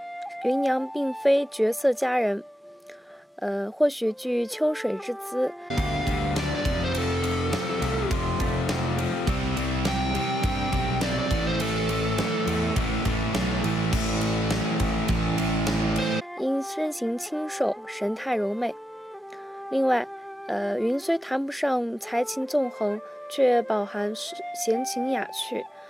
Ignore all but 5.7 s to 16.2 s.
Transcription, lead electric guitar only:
5.70 6.33 F5 medium
6.39 6.52 D5 medium
6.55 6.81 D5 medium
6.84 6.98 C5 medium
6.98 8.09 A4 loud
9.88 11.00 G5 loud
11.03 11.17 D5 medium
11.19 11.46 D5 medium
11.47 11.61 C5 medium
11.61 12.74 A4 loud
15.99 16.21 C5 medium

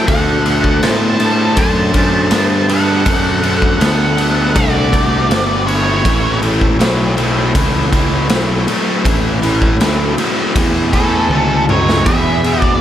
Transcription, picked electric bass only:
0.08 0.81 D2 medium
0.83 1.55 A2 medium
1.57 2.30 F#2 medium
2.32 3.05 G2 medium
3.06 3.79 F#2 medium
3.81 4.54 D2 medium
4.56 5.29 C2 medium
5.30 6.03 G1 medium
6.05 6.78 A1 medium
6.80 7.53 B1 medium
7.55 8.28 C#2 medium
8.30 8.65 B1 medium
8.69 muted picked electric bass stroke soft
9.05 9.78 A1 medium
9.80 10.15 D2 medium
10.17 muted picked electric bass stroke soft
10.55 11.28 E2 medium
11.30 12.03 C#2 medium
12.06 12.78 E2 medium

